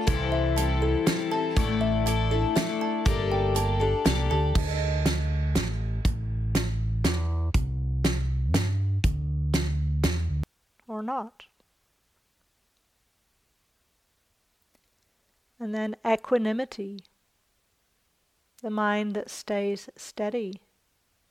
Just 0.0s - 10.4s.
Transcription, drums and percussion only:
0, 0, Header, 1, 2, 480
1, 0, Start_track
1, 0, Tempo, 498339
1, 71, Time_signature, 3, 2, 24, 8
1, 10051, End_track
2, 0, Start_track
2, 0, Title_t, "Drums"
2, 72, Note_on_c, 9, 36, 106
2, 72, Note_on_c, 9, 42, 63
2, 168, Note_off_c, 9, 42, 0
2, 169, Note_off_c, 9, 36, 0
2, 552, Note_on_c, 9, 42, 60
2, 648, Note_off_c, 9, 42, 0
2, 1029, Note_on_c, 9, 38, 89
2, 1029, Note_on_c, 9, 42, 65
2, 1125, Note_off_c, 9, 38, 0
2, 1125, Note_off_c, 9, 42, 0
2, 1508, Note_on_c, 9, 36, 112
2, 1510, Note_on_c, 9, 42, 62
2, 1605, Note_off_c, 9, 36, 0
2, 1606, Note_off_c, 9, 42, 0
2, 1989, Note_on_c, 9, 42, 63
2, 2086, Note_off_c, 9, 42, 0
2, 2469, Note_on_c, 9, 38, 88
2, 2469, Note_on_c, 9, 42, 62
2, 2565, Note_off_c, 9, 38, 0
2, 2565, Note_off_c, 9, 42, 0
2, 2947, Note_on_c, 9, 36, 117
2, 2948, Note_on_c, 9, 42, 64
2, 3043, Note_off_c, 9, 36, 0
2, 3044, Note_off_c, 9, 42, 0
2, 3426, Note_on_c, 9, 42, 60
2, 3523, Note_off_c, 9, 42, 0
2, 3906, Note_on_c, 9, 38, 92
2, 3906, Note_on_c, 9, 42, 58
2, 4003, Note_off_c, 9, 38, 0
2, 4003, Note_off_c, 9, 42, 0
2, 4385, Note_on_c, 9, 49, 77
2, 4386, Note_on_c, 9, 36, 90
2, 4481, Note_off_c, 9, 49, 0
2, 4482, Note_off_c, 9, 36, 0
2, 4869, Note_on_c, 9, 38, 71
2, 4869, Note_on_c, 9, 42, 53
2, 4965, Note_off_c, 9, 38, 0
2, 4965, Note_off_c, 9, 42, 0
2, 5349, Note_on_c, 9, 38, 76
2, 5349, Note_on_c, 9, 42, 54
2, 5445, Note_off_c, 9, 38, 0
2, 5445, Note_off_c, 9, 42, 0
2, 5827, Note_on_c, 9, 36, 100
2, 5827, Note_on_c, 9, 42, 54
2, 5923, Note_off_c, 9, 36, 0
2, 5923, Note_off_c, 9, 42, 0
2, 6308, Note_on_c, 9, 38, 71
2, 6308, Note_on_c, 9, 42, 53
2, 6404, Note_off_c, 9, 38, 0
2, 6404, Note_off_c, 9, 42, 0
2, 6784, Note_on_c, 9, 38, 74
2, 6784, Note_on_c, 9, 42, 52
2, 6881, Note_off_c, 9, 38, 0
2, 6881, Note_off_c, 9, 42, 0
2, 7264, Note_on_c, 9, 42, 50
2, 7266, Note_on_c, 9, 36, 93
2, 7361, Note_off_c, 9, 42, 0
2, 7363, Note_off_c, 9, 36, 0
2, 7748, Note_on_c, 9, 38, 74
2, 7748, Note_on_c, 9, 42, 47
2, 7845, Note_off_c, 9, 38, 0
2, 7845, Note_off_c, 9, 42, 0
2, 8227, Note_on_c, 9, 38, 81
2, 8227, Note_on_c, 9, 42, 56
2, 8324, Note_off_c, 9, 38, 0
2, 8324, Note_off_c, 9, 42, 0
2, 8705, Note_on_c, 9, 42, 58
2, 8706, Note_on_c, 9, 36, 93
2, 8801, Note_off_c, 9, 42, 0
2, 8803, Note_off_c, 9, 36, 0
2, 9186, Note_on_c, 9, 38, 72
2, 9186, Note_on_c, 9, 42, 54
2, 9282, Note_off_c, 9, 38, 0
2, 9282, Note_off_c, 9, 42, 0
2, 9666, Note_on_c, 9, 38, 75
2, 9666, Note_on_c, 9, 42, 56
2, 9762, Note_off_c, 9, 38, 0
2, 9762, Note_off_c, 9, 42, 0
2, 10051, End_track
0, 0, End_of_file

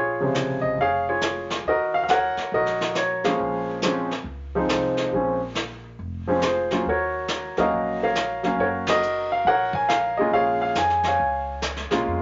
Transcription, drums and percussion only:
0, 0, Header, 1, 2, 480
1, 0, Start_track
1, 0, Key_signature, -5, "minor"
1, 0, Tempo, 433526
1, 1836, Time_signature, 4, 2, 24, 8
1, 13529, End_track
2, 0, Start_track
2, 0, Title_t, "Drums"
2, 380, Note_on_c, 9, 44, 55
2, 381, Note_on_c, 9, 38, 51
2, 491, Note_off_c, 9, 44, 0
2, 492, Note_off_c, 9, 38, 0
2, 861, Note_on_c, 9, 25, 41
2, 1342, Note_on_c, 9, 44, 50
2, 1343, Note_on_c, 9, 38, 58
2, 1453, Note_off_c, 9, 44, 0
2, 1454, Note_off_c, 9, 38, 0
2, 1663, Note_on_c, 9, 38, 50
2, 1774, Note_off_c, 9, 38, 0
2, 1827, Note_off_c, 9, 25, 0
2, 1827, Note_on_c, 9, 25, 47
2, 2305, Note_on_c, 9, 44, 48
2, 2306, Note_on_c, 9, 38, 53
2, 2415, Note_off_c, 9, 44, 0
2, 2416, Note_off_c, 9, 38, 0
2, 2623, Note_on_c, 9, 38, 37
2, 2734, Note_off_c, 9, 38, 0
2, 2783, Note_off_c, 9, 25, 0
2, 2783, Note_on_c, 9, 25, 37
2, 2942, Note_on_c, 9, 38, 26
2, 3053, Note_off_c, 9, 38, 0
2, 3107, Note_on_c, 9, 38, 40
2, 3218, Note_off_c, 9, 38, 0
2, 3264, Note_on_c, 9, 44, 49
2, 3265, Note_on_c, 9, 38, 61
2, 3375, Note_off_c, 9, 44, 0
2, 3376, Note_off_c, 9, 38, 0
2, 3587, Note_on_c, 9, 38, 36
2, 3698, Note_off_c, 9, 38, 0
2, 3755, Note_off_c, 9, 25, 0
2, 3755, Note_on_c, 9, 25, 40
2, 4228, Note_on_c, 9, 44, 57
2, 4230, Note_on_c, 9, 38, 53
2, 4339, Note_off_c, 9, 44, 0
2, 4340, Note_off_c, 9, 38, 0
2, 4550, Note_on_c, 9, 38, 34
2, 4661, Note_off_c, 9, 38, 0
2, 4713, Note_off_c, 9, 25, 0
2, 4713, Note_on_c, 9, 25, 45
2, 5192, Note_on_c, 9, 44, 57
2, 5193, Note_on_c, 9, 38, 57
2, 5302, Note_off_c, 9, 44, 0
2, 5303, Note_off_c, 9, 38, 0
2, 5499, Note_on_c, 9, 38, 34
2, 5610, Note_off_c, 9, 38, 0
2, 5672, Note_off_c, 9, 25, 0
2, 5672, Note_on_c, 9, 25, 44
2, 6145, Note_on_c, 9, 44, 47
2, 6146, Note_on_c, 9, 38, 54
2, 6256, Note_off_c, 9, 44, 0
2, 6257, Note_off_c, 9, 38, 0
2, 6620, Note_off_c, 9, 25, 0
2, 6620, Note_on_c, 9, 25, 40
2, 7103, Note_on_c, 9, 44, 59
2, 7104, Note_on_c, 9, 38, 57
2, 7214, Note_off_c, 9, 44, 0
2, 7215, Note_off_c, 9, 38, 0
2, 7424, Note_on_c, 9, 38, 35
2, 7535, Note_off_c, 9, 38, 0
2, 7588, Note_off_c, 9, 25, 0
2, 7588, Note_on_c, 9, 25, 44
2, 8062, Note_on_c, 9, 44, 57
2, 8063, Note_on_c, 9, 38, 56
2, 8172, Note_off_c, 9, 44, 0
2, 8173, Note_off_c, 9, 38, 0
2, 8380, Note_on_c, 9, 38, 33
2, 8490, Note_off_c, 9, 38, 0
2, 8549, Note_off_c, 9, 25, 0
2, 8549, Note_on_c, 9, 25, 40
2, 9025, Note_on_c, 9, 44, 52
2, 9026, Note_on_c, 9, 38, 55
2, 9136, Note_off_c, 9, 44, 0
2, 9137, Note_off_c, 9, 38, 0
2, 9338, Note_on_c, 9, 38, 36
2, 9449, Note_off_c, 9, 38, 0
2, 9507, Note_off_c, 9, 25, 0
2, 9507, Note_on_c, 9, 25, 42
2, 9816, Note_on_c, 9, 51, 58
2, 9817, Note_on_c, 9, 38, 71
2, 9927, Note_off_c, 9, 51, 0
2, 9928, Note_off_c, 9, 38, 0
2, 9991, Note_on_c, 9, 44, 46
2, 10102, Note_off_c, 9, 44, 0
2, 10467, Note_off_c, 9, 25, 0
2, 10467, Note_on_c, 9, 25, 38
2, 10776, Note_on_c, 9, 36, 53
2, 10887, Note_off_c, 9, 36, 0
2, 10951, Note_on_c, 9, 44, 50
2, 10952, Note_on_c, 9, 38, 63
2, 11061, Note_off_c, 9, 44, 0
2, 11063, Note_off_c, 9, 38, 0
2, 11424, Note_off_c, 9, 25, 0
2, 11424, Note_on_c, 9, 25, 47
2, 11903, Note_on_c, 9, 44, 59
2, 11904, Note_on_c, 9, 38, 54
2, 12014, Note_off_c, 9, 44, 0
2, 12015, Note_off_c, 9, 38, 0
2, 12065, Note_on_c, 9, 38, 28
2, 12176, Note_off_c, 9, 38, 0
2, 12215, Note_on_c, 9, 38, 36
2, 12227, Note_off_c, 9, 38, 0
2, 12227, Note_on_c, 9, 38, 40
2, 12337, Note_off_c, 9, 38, 0
2, 12377, Note_off_c, 9, 25, 0
2, 12377, Note_on_c, 9, 25, 41
2, 12864, Note_on_c, 9, 44, 63
2, 12865, Note_on_c, 9, 38, 61
2, 12975, Note_off_c, 9, 44, 0
2, 12976, Note_off_c, 9, 38, 0
2, 13023, Note_on_c, 9, 38, 27
2, 13133, Note_off_c, 9, 38, 0
2, 13183, Note_on_c, 9, 38, 41
2, 13294, Note_off_c, 9, 38, 0
2, 13343, Note_off_c, 9, 25, 0
2, 13343, Note_on_c, 9, 25, 43
2, 13529, Note_off_c, 9, 25, 0
2, 13529, End_track
0, 0, End_of_file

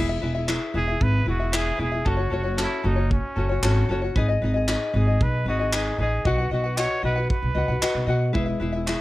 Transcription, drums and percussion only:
0, 0, Header, 1, 2, 480
1, 0, Start_track
1, 0, Key_signature, 4, "major"
1, 0, Tempo, 524017
1, 1886, Time_signature, 4, 2, 24, 8
1, 8250, End_track
2, 0, Start_track
2, 0, Title_t, "Drums"
2, 445, Note_on_c, 9, 39, 79
2, 537, Note_off_c, 9, 39, 0
2, 925, Note_on_c, 9, 36, 100
2, 1017, Note_off_c, 9, 36, 0
2, 1407, Note_on_c, 9, 39, 106
2, 1499, Note_off_c, 9, 39, 0
2, 1885, Note_on_c, 9, 36, 89
2, 1977, Note_off_c, 9, 36, 0
2, 2369, Note_on_c, 9, 39, 83
2, 2461, Note_off_c, 9, 39, 0
2, 2848, Note_on_c, 9, 36, 91
2, 2940, Note_off_c, 9, 36, 0
2, 3327, Note_on_c, 9, 39, 106
2, 3419, Note_off_c, 9, 39, 0
2, 3808, Note_on_c, 9, 36, 97
2, 3900, Note_off_c, 9, 36, 0
2, 4290, Note_on_c, 9, 39, 90
2, 4381, Note_off_c, 9, 39, 0
2, 4770, Note_on_c, 9, 36, 93
2, 4862, Note_off_c, 9, 36, 0
2, 5249, Note_on_c, 9, 39, 111
2, 5340, Note_off_c, 9, 39, 0
2, 5728, Note_on_c, 9, 36, 97
2, 5820, Note_off_c, 9, 36, 0
2, 6209, Note_on_c, 9, 39, 93
2, 6301, Note_off_c, 9, 39, 0
2, 6687, Note_on_c, 9, 36, 98
2, 6779, Note_off_c, 9, 36, 0
2, 7168, Note_on_c, 9, 39, 115
2, 7260, Note_off_c, 9, 39, 0
2, 7649, Note_on_c, 9, 36, 101
2, 7741, Note_off_c, 9, 36, 0
2, 8131, Note_on_c, 9, 39, 82
2, 8222, Note_off_c, 9, 39, 0
2, 8250, End_track
0, 0, End_of_file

